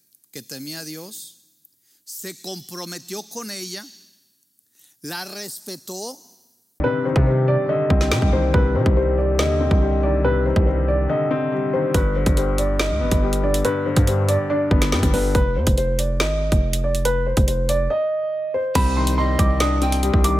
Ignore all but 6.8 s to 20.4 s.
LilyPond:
<<
  \new Staff \with { instrumentName = "Pan flute" } { \time 4/4 \key c \minor \tempo 4 = 141 r1 | r1 | r1 | r1 |
r1 | r1 | r1 | c''4 ees''4. g''8 r4 | }
  \new Staff \with { instrumentName = "Grand piano" } { \time 4/4 \key c \minor b'8 c''8 c''8 d''8 ees''4. c''8 | b'8 c''8 c''8 d''8 ees''4. d''8 | b'8 c''8 c''8 d''8 ees''4. c''8 | b'8 c''8 c''8 d''8 ees''4. d''8 |
b'8 c''8 c''8 d''8 d''4. b'8 | b'8 c''8 c''8 d''8 ees''4. d''8 | b'8 c''8 c''8 d''8 ees''4. c''8 | b''8 c'''8 c'''8 d'''8 ees'''4. d'''8 | }
  \new Staff \with { instrumentName = "Felt piano" } { \clef bass \time 4/4 \key c \minor <c d ees g c'>8 ees8 g4 d8 c'8 g8 ees8 | c8 ees8 g4 d8 c'8 g8 ees8 | c8 ees8 g4 d8 c'8 g8 ees8 | g,8 d8 g4. b8 g8 d8 |
g,8 d8 g4 d'8 b8 g8 d8 | r1 | r1 | c8 ees8 g4 d'8 c'8 g8 ees8 | }
  \new Staff \with { instrumentName = "808-style bass" } { \clef bass \time 4/4 \key c \minor r8. c4 r8. c,8 c16 c,16 c,8 | c,8 c16 c,4~ c,16 ees,8. c,4~ c,16~ | c,8. c,4~ c,16 r2 | g,,8. g,,4. d,16 g,,16 g,,4~ g,,16 |
r8. g,4 r8. g,,8 g,16 g,,16 g,,8 | f,,8 f,16 f,,4~ f,,16 aes,,8. f,,4~ f,,16~ | f,,8. f,,4~ f,,16 r2 | c,4. c,4.~ c,16 c,8. | }
  \new DrumStaff \with { instrumentName = "Drums" } \drummode { \time 4/4 r8. bd16 r4 r8 bd16 sn16 sn16 bd8. | bd8. bd16 r4 sn8. bd16 r4 | r8. bd16 r4 r4 r4 | <hh bd>8. <hh bd>16 hh8 hh8 sn8. <hh bd>16 r16 hh8 hh16 |
hh8. <hh bd>16 hh8 hh8 r8 bd16 <hh sn>16 sn16 <hh bd>16 hho8 | <hh bd>8. <hh bd>16 hh8 hh8 sn8. <hh bd>16 r16 hh8 hh16 | hh8. <hh bd>16 hh8 hh8 r4 r4 | <cymc hh bd>8. hh16 r8 <hh bd>8 <hh sn>8 hh16 hh16 hh16 bd16 hh8 | }
>>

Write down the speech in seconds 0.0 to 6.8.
que temía a Dios, se comprometió con ella, la respetó,